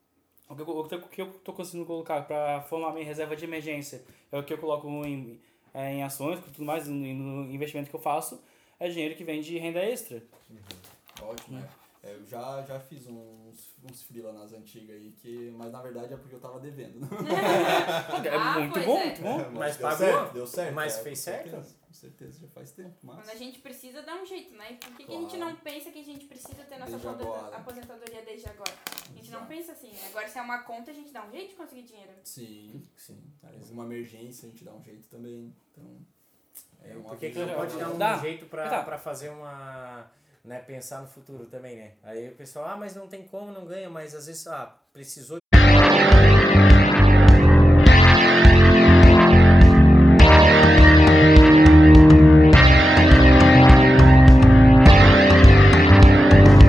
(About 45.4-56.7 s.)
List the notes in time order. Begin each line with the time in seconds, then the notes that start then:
45.54 G1 G2 D3 G3 C4 D4, kick
46.12 G1, kick
46.55 G2
46.70 kick
46.99 G1
47.28 kick
47.43 E1
47.86 F1 F2 C3 F3 A3 C4, kick
48.45 F1, kick
48.88 F2
49.03 kick
49.32 F1
49.61 kick
49.77 D2
50.19 D#2 D#3 G3 A#3 D#4, kick, floor tom
50.63 floor tom
50.78 D#2, kick
51.07 floor tom
51.22 D#3
51.37 kick
51.65 D#2, floor tom
51.95 kick
52.09 D2, floor tom
52.53 C2 C3 G3 C4 D#4, kick, floor tom
52.97 floor tom
53.11 C2, kick
53.40 floor tom
53.54 C3
53.69 kick
53.98 C2, floor tom
54.28 kick
54.42 A1, floor tom
54.85 G1 G2 D3 G3 C4 D4, kick, floor tom
55.30 floor tom
55.43 G1, kick
55.73 floor tom
55.90 G2
56.03 kick
56.31 G1, floor tom
56.46 mid tom
56.61 kick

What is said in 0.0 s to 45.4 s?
O que, eu, o que eu- tô conseguindo colocar para formar minha reserva de emergência é o que eu coloco em, é, em ações, tudo mais, no, no investimento que eu faço, é dinheiro que vem de renda extra. Ótimo, né? É, eu já, já fiz uns, uns freela nas antigas aí, que, mas na verdade é porque eu tava devendo. né? É Ah, muito bom, é. muito bom. Mas deu pagou? certo, deu certo. Mas é, fez com certo? certeza, Com certeza, já faz tempo, mas... Quando a gente precisa, dá um jeito, né? Por que, que a gente Claro. não pensa que a gente precisa ter nossa Desde aposenta- agora. aposentadoria desde agora? A gente não Exato. pensa assim, né? Agora se é uma conta, a gente dá um jeito de conseguir dinheiro. Sim, sim. Alguma emergência a gente dá um jeito também. Então, é uma Porque que não pode dar um Dá. jeito pra, Tá. pra fazer uma. Né, pensar no futuro também, né? Aí o pessoal, ah, mas não tem como, não ganha, mas às vezes, ah, precisou